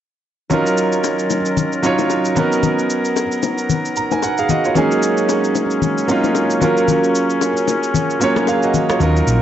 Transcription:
0.50 2.35 D#3 medium
0.50 1.36 F#3 medium
0.50 2.35 F#3 medium
0.50 2.35 C#4 medium
0.50 1.37 C#4 medium
0.50 1.37 D#4 medium
0.50 2.35 F4 medium
0.50 1.38 F4 medium
0.50 4.72 A#4 medium
0.50 1.38 A#4 medium
0.50 low conga medium
0.50 shaker medium
0.66 shaker soft
0.77 shaker loud
0.92 shaker medium
1.04 high bongo medium
1.04 shaker medium
1.19 shaker medium
1.30 low bongo medium
1.30 shaker medium
1.45 shaker medium
1.57 low conga medium
1.57 shaker medium
1.73 shaker soft
1.82 2.34 F#3 medium
1.82 2.36 C#4 medium
1.82 2.37 D#4 medium
1.82 2.37 F4 medium
1.82 2.38 C#5 medium
1.82 shaker medium
1.99 low bongo medium
1.99 shaker soft
2.10 high bongo medium
2.10 shaker medium
2.25 shaker soft
2.35 3.22 F#3 medium
2.35 3.22 B3 medium
2.35 4.73 B3 medium
2.35 3.23 C#4 medium
2.35 4.73 D#4 medium
2.35 3.23 D#4 medium
2.35 3.24 A#4 medium
2.35 low conga medium
2.35 shaker medium
2.52 shaker soft
2.63 low conga medium
2.63 shaker medium
2.79 shaker medium
2.90 shaker loud
3.05 shaker medium
3.16 high bongo medium
3.16 shaker medium
3.32 shaker medium
3.43 low bongo medium
3.43 shaker medium
3.58 shaker medium
3.70 low conga medium
3.70 shaker medium
3.85 shaker soft
3.96 4.11 A#5 medium
3.96 shaker medium
4.11 4.22 G#5 medium
4.11 low bongo medium
4.11 shaker soft
4.22 4.48 F#5 medium
4.22 high bongo medium
4.22 shaker medium
4.38 4.49 G#4 medium
4.38 4.49 F5 medium
4.38 shaker soft
4.49 4.65 F#4 medium
4.49 4.64 D#5 medium
4.49 4.74 F#5 medium
4.49 low conga medium
4.49 shaker medium
4.65 4.90 F4 medium
4.65 4.90 C#5 medium
4.65 shaker soft
4.74 5.61 F#3 medium
4.74 6.60 F#3 medium
4.74 6.60 G#3 medium
4.74 5.61 A#3 medium
4.74 8.83 C#4 medium
4.74 5.62 C#4 medium
4.74 5.62 D#4 medium
4.74 5.63 G#4 medium
4.74 low conga medium
4.74 shaker medium
4.92 shaker soft
5.03 shaker loud
5.17 shaker medium
5.29 high bongo medium
5.29 shaker medium
5.44 shaker soft
5.55 low bongo medium
5.55 shaker medium
5.71 shaker medium
5.82 low conga medium
5.82 shaker medium
5.98 shaker soft
6.07 6.59 F#3 medium
6.07 6.60 A#3 medium
6.07 6.61 C#4 medium
6.07 6.62 D#4 medium
6.07 6.62 F4 medium
6.07 shaker medium
6.24 low bongo medium
6.24 shaker soft
6.35 high bongo medium
6.35 shaker medium
6.50 shaker soft
6.60 7.47 F#3 medium
6.60 8.83 F#3 medium
6.60 7.47 A#3 medium
6.60 7.48 C#4 medium
6.60 9.42 F4 medium
6.60 7.48 F4 medium
6.60 8.83 G#4 medium
6.60 8.83 A#4 medium
6.60 7.49 A#4 medium
6.60 low conga medium
6.60 shaker medium
6.77 shaker medium
6.88 low conga medium
6.88 shaker medium
7.04 shaker soft
7.15 shaker loud
7.30 shaker medium
7.41 high bongo medium
7.41 shaker medium
7.57 shaker medium
7.68 low bongo medium
7.68 shaker medium
7.83 shaker medium
7.94 low conga medium
7.94 shaker medium
8.10 shaker soft
8.20 8.86 F#3 medium
8.20 8.86 A#3 medium
8.20 8.87 C#4 medium
8.20 8.48 F4 medium
8.20 8.49 C#5 medium
8.20 shaker medium
8.36 cross-stick medium
8.36 low bongo medium
8.36 shaker soft
8.47 8.63 G#4 medium
8.47 8.62 F5 medium
8.47 high bongo medium
8.47 shaker medium
8.63 8.89 F#4 medium
8.63 8.88 D#5 medium
8.63 shaker medium
8.74 low conga medium
8.74 shaker medium
8.90 9.00 F4 medium
8.90 9.15 C#5 medium
8.90 cross-stick medium
8.90 shaker medium
8.99 9.21 D#2 medium
8.99 9.42 D#3 medium
8.99 9.42 F#3 medium
8.99 9.42 C#4 medium
8.99 9.42 D#4 medium
8.99 9.42 F4 medium
8.99 9.42 A#4 medium
8.99 low conga medium
8.99 shaker medium
9.16 shaker soft
9.27 9.42 A#1 loud
9.27 shaker loud

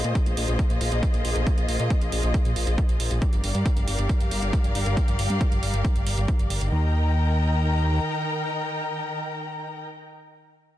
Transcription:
0.00 3.18 A#3 medium
0.00 3.18 F4 medium
0.00 3.18 G#4 medium
0.00 3.18 C5 medium
0.00 3.18 D#5 medium
0.04 0.14 A#2 medium
0.04 closed hi-hat soft
0.15 kick loud
0.15 closed hi-hat medium
0.26 0.35 A#1 medium
0.26 closed hi-hat soft
0.37 0.46 A#1 loud
0.37 open hi-hat medium
0.48 0.57 A#1 medium
0.48 closed hi-hat soft
0.59 kick loud
0.59 closed hi-hat medium
0.70 0.79 A#2 medium
0.70 closed hi-hat soft
0.81 0.90 A#1 loud
0.81 open hi-hat medium
0.92 1.01 A#1 medium
0.92 closed hi-hat soft
1.03 kick loud
1.03 closed hi-hat medium
1.14 1.23 A#1 medium
1.14 closed hi-hat soft
1.25 1.34 A#1 medium
1.25 open hi-hat medium
1.36 1.45 A#1 medium
1.36 closed hi-hat soft
1.47 kick loud
1.47 closed hi-hat medium
1.58 1.67 A#1 medium
1.58 closed hi-hat soft
1.69 1.78 A#1 loud
1.69 open hi-hat medium
1.79 1.89 A#2 medium
1.79 closed hi-hat soft
1.90 kick loud
1.90 closed hi-hat medium
2.01 2.11 A#1 medium
2.01 closed hi-hat soft
2.12 2.22 A#1 loud
2.12 open hi-hat medium
2.23 2.33 A#1 medium
2.23 closed hi-hat soft
2.34 kick loud
2.34 closed hi-hat medium
2.45 2.54 A#2 medium
2.45 closed hi-hat soft
2.56 2.65 A#1 medium
2.56 open hi-hat medium
2.67 2.76 A#1 medium
2.67 closed hi-hat soft
2.78 kick loud
2.78 closed hi-hat medium
2.89 2.98 A#1 medium
2.89 closed hi-hat soft
3.00 3.09 A#1 medium
3.00 open hi-hat medium
3.11 3.20 A#1 medium
3.11 closed hi-hat soft
3.22 6.69 G3 medium
3.22 6.69 G4 medium
3.22 6.69 A#4 medium
3.22 6.69 D5 medium
3.22 6.69 F5 medium
3.22 kick loud
3.22 closed hi-hat medium
3.33 3.42 G1 medium
3.33 closed hi-hat medium
3.44 3.53 G1 loud
3.44 open hi-hat medium
3.55 3.64 G2 medium
3.55 closed hi-hat medium
3.66 kick loud
3.66 closed hi-hat medium
3.77 3.86 G1 medium
3.77 closed hi-hat soft
3.88 3.97 G1 loud
3.88 open hi-hat medium
3.98 4.08 G1 medium
3.98 closed hi-hat medium
4.09 kick loud
4.09 closed hi-hat medium
4.20 4.30 G2 medium
4.20 closed hi-hat soft
4.31 4.41 G1 medium
4.31 open hi-hat medium
4.42 4.51 G1 medium
4.42 closed hi-hat soft
4.53 kick loud
4.53 closed hi-hat medium
4.64 4.73 G1 medium
4.64 closed hi-hat soft
4.75 4.84 G1 loud
4.75 open hi-hat medium
4.86 4.95 G1 medium
4.86 closed hi-hat medium
4.97 kick loud
4.97 closed hi-hat medium
5.08 5.17 G1 medium
5.08 closed hi-hat medium
5.19 5.28 G1 loud
5.19 open hi-hat medium
5.30 5.39 G2 medium
5.30 closed hi-hat medium
5.41 kick loud
5.41 closed hi-hat medium
5.52 5.61 G1 medium
5.52 closed hi-hat soft
5.63 5.72 G1 loud
5.63 open hi-hat medium
5.74 5.83 G1 medium
5.74 closed hi-hat medium
5.85 kick loud
5.85 closed hi-hat medium
5.95 6.05 G1 medium
5.95 closed hi-hat medium
6.06 6.16 G1 medium
6.06 open hi-hat medium
6.17 6.27 G1 medium
6.17 closed hi-hat soft
6.28 kick loud
6.28 closed hi-hat medium
6.39 6.49 G1 medium
6.39 closed hi-hat soft
6.50 6.59 G1 medium
6.50 open hi-hat medium
6.61 6.70 G1 medium
6.61 closed hi-hat soft
6.72 7.99 D#2 medium
6.72 9.81 D#3 medium
6.72 9.81 D#4 medium
6.72 9.81 A#4 medium
6.72 9.81 G5 medium
6.72 9.81 A#5 medium

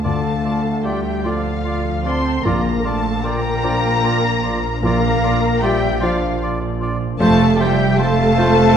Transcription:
0.00 2.41 D2 medium
0.00 0.43 A3 soft
0.00 0.23 D4 soft
0.00 0.63 F4 soft
0.00 0.83 A4 medium
0.00 1.43 A5 soft
0.04 2.41 D2 medium
0.04 2.47 D3 medium
0.04 2.41 D3 medium
0.04 0.83 A3 medium
0.04 0.84 A3 medium
0.04 0.20 F4 medium
0.04 0.83 A4 medium
0.04 0.20 D5 medium
0.04 0.87 F5 medium
0.04 0.84 A5 medium
0.24 2.83 D4 medium
0.44 2.24 A3 medium
0.44 0.61 F4 medium
0.44 0.60 D5 medium
0.64 1.03 F4 medium
0.84 1.25 G3 medium
0.84 1.26 G3 medium
0.84 1.01 F4 medium
0.84 1.25 G4 medium
0.84 1.84 A4 medium
0.84 1.01 D5 medium
0.84 1.28 E5 medium
0.84 1.25 G5 medium
1.05 2.04 F4 medium
1.25 2.05 F3 medium
1.25 2.06 F3 medium
1.25 2.41 A3 soft
1.25 1.41 F4 medium
1.25 2.05 F4 medium
1.25 2.41 F4 soft
1.25 2.41 A4 medium
1.25 1.42 D5 medium
1.25 2.06 D5 medium
1.25 2.06 F5 medium
1.25 2.06 F5 loud
1.44 2.48 A5 medium
1.65 1.81 F4 medium
1.65 1.83 D5 medium
1.85 2.48 A4 medium
2.04 2.45 C4 medium
2.04 2.21 F4 medium
2.04 3.03 F4 medium
2.04 2.45 C5 medium
2.04 2.22 D5 medium
2.04 2.44 A5 medium
2.04 2.44 C6 medium
2.04 2.46 C6 medium
2.25 2.48 A3 medium
2.45 4.79 A#1 medium
2.45 7.17 A#1 medium
2.45 4.82 A#2 medium
2.45 4.79 A#2 medium
2.45 2.84 A#3 medium
2.45 2.61 F4 medium
2.45 2.84 A#4 medium
2.45 2.62 D5 medium
2.45 2.84 F5 medium
2.45 2.85 A#5 medium
2.65 5.01 F3 medium
2.83 3.23 A3 medium
2.83 3.24 A3 medium
2.83 4.62 D4 medium
2.83 3.01 F4 medium
2.83 3.23 A4 medium
2.83 3.01 D5 medium
2.83 3.24 F5 medium
2.83 3.24 A5 medium
2.83 3.25 A5 loud
3.04 4.42 F4 medium
3.23 4.67 A#3 loud
3.23 4.82 A#3 medium
3.23 3.40 F4 medium
3.23 4.83 A#4 loud
3.23 5.62 C5 medium
3.23 3.41 D5 medium
3.23 4.55 G5 loud
3.23 4.82 A#5 loud
3.43 4.22 D5 medium
3.63 4.79 D4 medium
3.63 3.80 F4 medium
3.63 4.79 F4 medium
3.63 4.79 C5 medium
3.63 3.80 D5 medium
3.83 6.21 C6 medium
4.03 4.19 F4 medium
4.03 4.20 D5 medium
4.24 5.82 D5 medium
4.43 4.59 F4 medium
4.43 5.42 F4 medium
4.43 4.60 D5 medium
4.63 5.22 D4 medium
4.82 7.17 A#1 medium
4.82 7.24 A#2 medium
4.82 7.17 A#2 medium
4.82 5.61 A#3 loud
4.82 5.62 A#3 loud
4.82 5.00 F4 medium
4.82 5.61 A#4 loud
4.82 5.00 D5 medium
4.82 5.63 F5 loud
4.82 5.61 A#5 loud
5.03 8.76 F3 medium
5.23 7.00 D4 medium
5.23 5.40 F4 medium
5.23 5.39 D5 medium
5.43 6.80 F4 medium
5.62 6.02 G3 medium
5.62 5.79 F4 medium
5.62 6.02 G4 loud
5.62 7.97 C5 medium
5.62 5.80 D5 medium
5.62 6.03 E5 loud
5.62 6.02 G5 loud
5.62 6.02 G5 medium
5.83 6.60 D5 medium
6.01 6.41 F3 medium
6.01 7.17 D4 medium
6.01 6.17 F4 medium
6.01 6.42 F4 medium
6.01 7.17 F4 medium
6.01 7.17 C5 medium
6.01 6.41 D5 medium
6.01 6.19 D5 medium
6.01 6.41 F5 medium
6.01 6.42 F5 loud
6.22 8.55 C6 medium
6.42 6.58 F4 medium
6.42 6.59 D5 medium
6.62 7.24 D5 medium
6.81 6.97 F4 medium
6.81 7.78 F4 medium
6.81 6.98 D5 medium
7.01 7.24 D4 medium
7.19 8.76 F1 loud
7.19 8.76 F1 medium
7.19 8.76 F2 medium
7.19 7.56 A3 loud
7.19 7.57 A3 loud
7.19 7.37 F4 medium
7.19 7.57 A4 loud
7.19 7.37 C5 loud
7.19 7.61 F5 loud
7.19 7.57 A5 loud
7.40 8.76 C3 medium
7.59 7.98 G3 loud
7.59 7.99 G3 loud
7.59 8.76 C4 medium
7.59 7.76 F4 medium
7.59 7.99 G4 loud
7.59 7.76 C5 medium
7.59 7.99 E5 loud
7.59 7.99 G5 loud
7.59 8.00 G5 loud
7.79 8.16 F4 medium
7.97 8.76 A3 loud
7.97 8.15 F4 medium
7.97 8.76 A4 loud
7.97 8.76 C5 medium
7.97 8.14 C5 medium
7.97 8.76 F5 loud
7.97 8.76 A5 loud
8.18 8.76 F4 medium
8.37 8.76 C4 medium
8.37 8.54 F4 medium
8.37 8.76 F4 medium
8.37 8.54 C5 medium
8.37 8.76 C5 medium
8.37 8.75 F5 medium
8.56 8.76 C6 medium

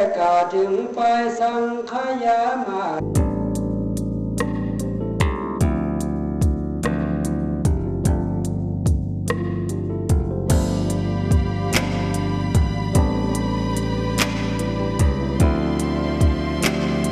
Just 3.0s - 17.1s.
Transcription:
3.00 3.12 G#1 medium
3.00 3.18 D4 soft
3.00 3.17 E4 medium
3.00 3.17 F4 medium
3.00 3.34 G4 soft
3.00 3.18 A4 medium
3.00 3.17 B4 medium
3.14 5.20 A1 medium
3.14 3.91 G3 medium
3.14 3.92 B3 medium
3.14 3.93 C4 medium
3.14 kick medium
3.14 closed hi-hat medium
3.19 3.94 D4 medium
3.55 closed hi-hat soft
3.97 closed hi-hat soft
4.37 5.14 G3 medium
4.37 4.79 B3 medium
4.37 4.80 C4 medium
4.37 cross-stick medium
4.37 closed hi-hat medium
4.42 4.81 D4 medium
4.80 4.99 G4 soft
4.80 4.99 C5 medium
4.80 closed hi-hat soft
5.01 5.20 E4 medium
5.01 5.19 A4 medium
5.20 5.57 C#2 medium
5.20 5.40 D4 soft
5.20 5.40 G4 medium
5.20 kick medium
5.20 closed hi-hat soft
5.42 5.80 B3 soft
5.42 5.63 E4 soft
5.60 6.79 D2 medium
5.60 6.36 F3 medium
5.60 6.37 A3 medium
5.60 6.38 C4 medium
5.60 kick medium
5.60 closed hi-hat medium
5.65 6.39 E4 medium
6.01 closed hi-hat soft
6.41 kick medium
6.41 closed hi-hat soft
6.82 7.61 D2 medium
6.82 6.89 E3 soft
6.82 7.60 A3 medium
6.82 7.25 C4 medium
6.82 cross-stick medium
6.82 closed hi-hat medium
6.86 7.62 F3 medium
6.86 7.25 D4 medium
7.25 7.63 B3 soft
7.25 7.63 E4 medium
7.25 closed hi-hat soft
7.65 8.02 F#1 medium
7.65 7.85 D4 medium
7.65 7.85 G4 medium
7.65 kick medium
7.65 closed hi-hat soft
7.86 8.06 C4 soft
7.86 8.24 F4 medium
8.04 10.06 G1 medium
8.04 8.81 F3 medium
8.04 8.82 A3 medium
8.04 8.83 C4 medium
8.04 kick medium
8.04 closed hi-hat medium
8.09 8.84 D4 medium
8.45 closed hi-hat soft
8.86 kick medium
8.86 closed hi-hat soft
9.26 10.04 F3 medium
9.26 10.04 A3 medium
9.26 10.05 C4 medium
9.26 cross-stick loud
9.26 closed hi-hat medium
9.31 9.36 E4 medium
9.38 9.74 F4 medium
9.69 9.89 D4 soft
9.69 9.89 G4 soft
9.69 closed hi-hat soft
9.90 10.28 E4 medium
9.90 10.28 A4 medium
10.09 10.47 F#1 medium
10.09 kick medium
10.09 closed hi-hat medium
10.31 10.69 G4 soft
10.31 10.69 C5 medium
10.48 11.69 G1 loud
10.48 11.26 F3 medium
10.48 11.26 A3 medium
10.48 11.27 B3 medium
10.48 12.93 G4 medium
10.48 17.12 D5 medium
10.48 12.93 F5 medium
10.48 15.36 B5 medium
10.48 kick loud
10.48 closed hi-hat medium
10.48 crash medium
10.53 11.28 D4 medium
10.90 closed hi-hat medium
11.31 kick medium
11.31 closed hi-hat soft
11.71 12.51 G1 medium
11.71 12.48 F3 medium
11.71 12.49 A3 medium
11.71 12.50 B3 medium
11.71 closed hi-hat medium
11.75 11.81 C4 medium
11.75 clap loud
11.82 12.54 D4 medium
12.14 closed hi-hat soft
12.55 12.92 G#1 medium
12.55 kick loud
12.55 closed hi-hat medium
12.93 14.95 A1 medium
12.93 13.71 G3 medium
12.93 13.71 B3 medium
12.93 13.72 C4 medium
12.93 15.38 G4 medium
12.93 15.37 B4 medium
12.93 kick loud
12.93 closed hi-hat medium
12.98 13.73 D4 loud
13.35 closed hi-hat medium
13.77 closed hi-hat soft
14.16 14.93 G3 medium
14.16 14.58 B3 medium
14.16 14.59 C4 medium
14.16 closed hi-hat medium
14.20 14.60 D4 medium
14.20 clap loud
14.59 14.79 E4 medium
14.59 14.78 B4 medium
14.59 closed hi-hat soft
14.80 15.18 D4 medium
14.80 15.18 G4 medium
14.99 15.36 C#2 medium
14.99 kick medium
14.99 closed hi-hat medium
15.21 15.59 B3 medium
15.21 15.42 E4 medium
15.39 16.59 D2 loud
15.39 16.16 F3 medium
15.39 17.12 F3 medium
15.39 16.17 A3 medium
15.39 16.17 C4 medium
15.39 17.12 E5 medium
15.39 17.12 C6 medium
15.39 kick medium
15.39 closed hi-hat medium
15.44 16.18 E4 loud
15.80 closed hi-hat medium
16.21 kick medium
16.21 closed hi-hat soft
16.61 17.12 D2 medium
16.61 17.12 F3 medium
16.61 17.12 A3 medium
16.61 17.12 C4 medium
16.61 clap loud
16.61 closed hi-hat medium
16.66 17.12 G4 medium
17.04 closed hi-hat medium

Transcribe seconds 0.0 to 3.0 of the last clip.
กาถึงไปสังขยามา